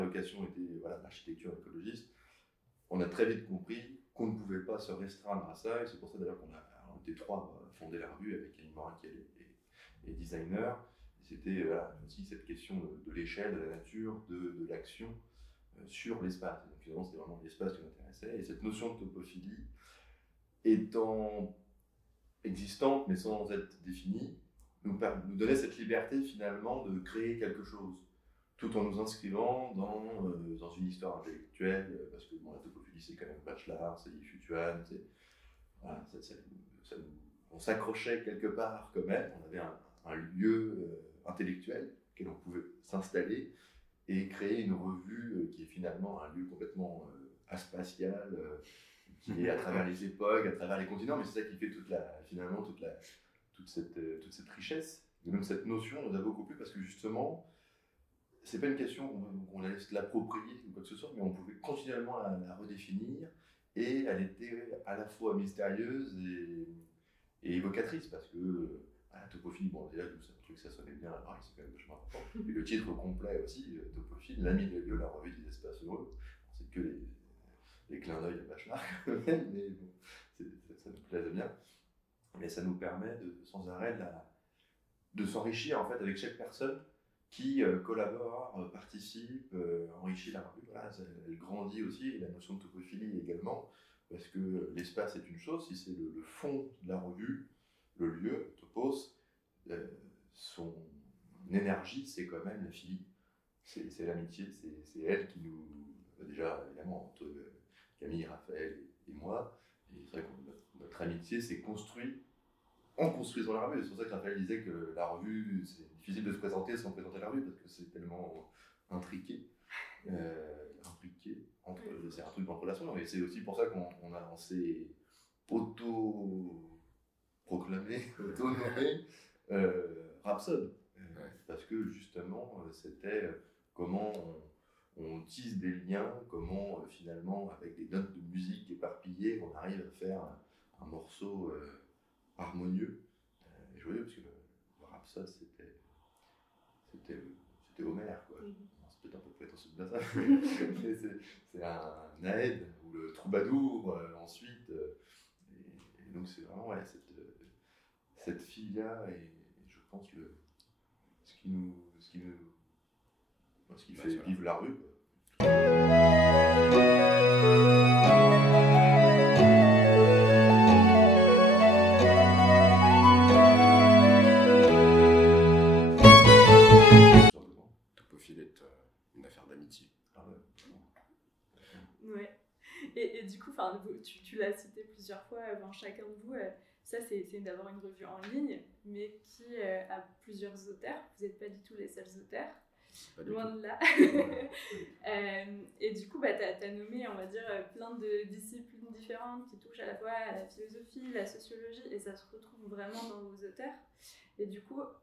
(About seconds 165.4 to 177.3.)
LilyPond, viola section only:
\new Staff \with { instrumentName = "Viola section" } { \time 3/4 \key e \major \tempo 4 = 136 b2.~ | b2. | gis2. | a2.~ |
\key a \major a2. | b2.~ | b2. | b2~ b8 r8 |
a8 a8 a8 a8 a8 a8 | }